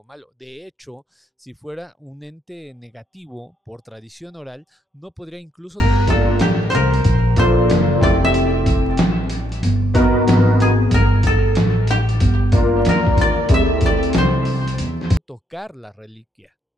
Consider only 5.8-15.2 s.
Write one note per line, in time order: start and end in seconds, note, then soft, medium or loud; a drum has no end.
5.80 6.37 G1 loud
5.80 6.41 G4 medium
5.80 6.16 A#4 medium
6.07 6.33 A#3 medium
6.07 6.34 D4 medium
6.07 6.34 F4 medium
6.07 6.34 A4 medium
6.07 6.81 A4 medium
6.07 kick medium
6.07 closed hi-hat medium
6.39 6.71 A1 medium
6.39 6.49 G4 medium
6.39 snare loud
6.39 closed hi-hat medium
6.70 7.03 C2 medium
6.70 7.39 C5 medium
6.70 closed hi-hat medium
6.75 8.59 A#4 medium
6.94 closed hi-hat soft
7.04 7.66 A#1 medium
7.04 kick medium
7.04 closed hi-hat medium
7.36 8.01 A#3 medium
7.36 8.01 D4 medium
7.36 8.02 F4 medium
7.36 8.00 A4 medium
7.36 9.11 C5 medium
7.36 kick medium
7.36 closed hi-hat medium
7.70 8.00 F#1 medium
7.70 snare loud
7.70 closed hi-hat medium
8.00 8.94 F1 medium
8.00 9.06 C4 medium
8.00 9.06 E4 medium
8.00 9.06 G4 medium
8.00 9.07 A4 medium
8.00 9.63 D5 medium
8.00 kick medium
8.00 closed hi-hat medium
8.25 9.74 E5 medium
8.34 closed hi-hat medium
8.66 kick medium
8.66 closed hi-hat medium
8.97 9.60 A1 medium
8.97 snare loud
8.97 closed hi-hat medium
9.30 closed hi-hat medium
9.52 closed hi-hat soft
9.63 10.24 G1 medium
9.63 closed hi-hat medium
9.94 10.20 B3 medium
9.94 10.20 D#4 medium
9.94 10.20 F#4 medium
9.94 10.21 A#4 loud
9.94 kick medium
9.94 closed hi-hat medium
10.27 10.88 G#1 medium
10.27 10.68 B3 medium
10.27 10.68 D#4 medium
10.27 10.68 F#4 medium
10.27 10.68 A#4 medium
10.27 snare loud
10.27 closed hi-hat medium
10.60 11.33 G#4 medium
10.60 closed hi-hat medium
10.91 11.53 G1 medium
10.91 11.03 A#4 medium
10.91 kick loud
10.91 closed hi-hat medium
11.23 12.95 A4 medium
11.23 kick medium
11.23 closed hi-hat medium
11.55 12.18 A1 medium
11.55 snare loud
11.55 closed hi-hat medium
11.87 13.95 G4 medium
11.87 closed hi-hat medium
12.09 closed hi-hat soft
12.20 12.82 G1 medium
12.20 kick medium
12.20 closed hi-hat medium
12.52 13.45 A#3 medium
12.52 13.45 D4 medium
12.52 13.45 F4 medium
12.52 13.45 A#4 medium
12.52 kick medium
12.52 closed hi-hat medium
12.85 13.47 D#2 medium
12.85 14.73 A#4 medium
12.85 snare loud
12.85 closed hi-hat medium
13.07 kick medium
13.17 kick medium
13.17 closed hi-hat medium
13.21 13.30 D5 loud
13.49 14.11 D2 loud
13.49 14.42 C4 medium
13.49 14.42 E4 soft
13.49 14.42 G4 soft
13.49 13.58 G#4 soft
13.49 kick loud
13.49 closed hi-hat medium
13.54 14.45 A4 medium
13.54 15.03 E5 loud
13.81 kick medium
13.81 closed hi-hat medium
13.86 15.17 D5 medium
14.03 closed hi-hat soft
14.13 14.76 C2 medium
14.13 snare medium
14.13 closed hi-hat medium
14.18 15.17 C5 medium
14.45 open hi-hat medium
14.68 closed hi-hat soft
14.78 15.17 E2 medium
14.78 closed hi-hat medium
15.01 snare soft
15.10 kick medium
15.10 closed hi-hat medium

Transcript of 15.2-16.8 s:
tocar la reliquia